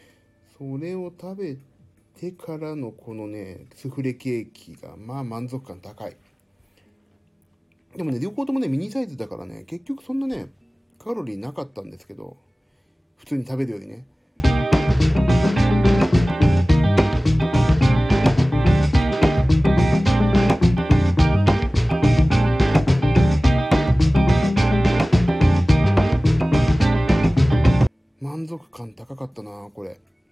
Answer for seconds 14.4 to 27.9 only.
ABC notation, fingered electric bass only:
X:1
M:4/4
L:1/16
Q:"Swing 16ths" 1/4=107
K:Cm
V:1 name="Fingered electric bass" clef=bass
C,, z2 C,,4- C,, B,,,4 B,,, z F,,2 | C,, G,,2 z B,,, z B,,, C,, B,,,2 A,,,2 z B,,, D,,2 | C,, z2 C,,4- C,, B,,,4 B,,, z F,,2 | C,, G,,2 z B,,, z B,,, C,, B,,,2 A,,,2 z B,,, D,,2 |
C,, z2 C,,4- C,, B,,,4 B,,, z F,,2 | C,, G,,2 z B,,, z B,,, C,, B,,,2 A,,,2 D,,2 C,,2 |]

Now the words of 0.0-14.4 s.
それを食べてからのこのね、スフレケーキが、まあ満足感高い。でもね、両方ともね、ミニサイズだからね、結局そんなね、カロリーなかったんですけど、普通に食べるよりね、